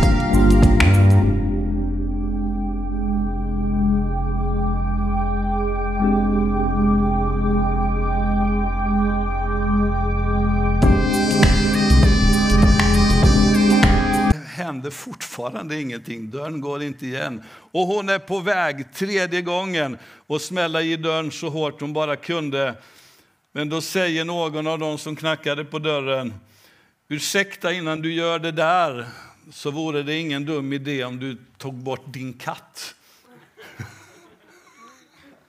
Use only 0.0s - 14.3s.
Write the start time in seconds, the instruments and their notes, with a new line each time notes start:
Already playing: tine electric piano G3 A#3 D4 F4, string machine G4 F5 A#5, muted trumpet F5
0.03 kick, closed hi-hat, shaker
0.20 closed hi-hat
0.30 analog synth bass G1, tine electric piano G3 A#3 D4 F4, shaker
0.50 closed hi-hat, shaker
0.62 kick, closed hi-hat, shaker
0.80 analog synth bass G2, finger snap
0.94 shaker
1.10 closed hi-hat, shaker
1.20 analog synth bass F1, tine electric piano G#3 C4 D4, string machine G#3 G5 D6
1.24 tine electric piano G4
1.54 shaker
1.71 shaker
2.31 shaker
2.73 shaker
2.91 shaker
3.33 shaker
3.50 shaker
3.93 shaker
4.53 shaker
5.13 shaker
5.73 shaker
6.00 tine electric piano G#3 C4 D4
6.04 tine electric piano G4
6.33 shaker
6.50 shaker
6.93 shaker
7.10 shaker
7.23 shaker
7.53 shaker
7.71 shaker
7.83 shaker
8.14 shaker
8.31 shaker
8.74 shaker
8.91 shaker
9.33 shaker
9.50 shaker
9.63 shaker
9.93 shaker
10.10 shaker
10.23 shaker
10.53 shaker
10.70 shaker
10.81 analog synth bass F1, tine electric piano G#3 C4 D4 G4, string machine G#3 G5 D6, muted trumpet C5, kick, closed hi-hat, shaker
11.14 shaker
11.28 tine electric piano D3 G#3 C4, closed hi-hat, shaker
11.32 tine electric piano G4
11.43 analog synth bass D1, finger snap, kick, closed hi-hat, shaker
11.73 muted trumpet D#5, shaker
11.90 analog synth bass C2, closed hi-hat, shaker
12.03 muted trumpet D5, kick, closed hi-hat, shaker
12.21 analog synth bass D1
12.33 shaker
12.50 analog synth bass F1, closed hi-hat, shaker
12.58 muted trumpet D#5
12.62 muted trumpet D5, kick, closed hi-hat, shaker
12.80 finger snap
12.94 muted trumpet D#5, shaker
13.10 analog synth bass F1, closed hi-hat, shaker
13.22 analog synth bass F1, tine electric piano G#3 C4 D4 G4, muted trumpet D5, kick, closed hi-hat, shaker
13.54 muted trumpet C5, shaker
13.68 tine electric piano G#3 C4 D4, closed hi-hat, shaker
13.72 tine electric piano G5
13.83 analog synth bass D1, muted trumpet G#4, finger snap, kick, closed hi-hat, shaker
14.14 shaker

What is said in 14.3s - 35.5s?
händer fortfarande ingenting. Dörren går inte igen. Och hon är på väg tredje gången och smälla i dörren så hårt hon bara kunde. Men då säger någon av dem som knackade på dörren, ursäkta innan du gör det där så vore det ingen dum idé om du tog bort din katt.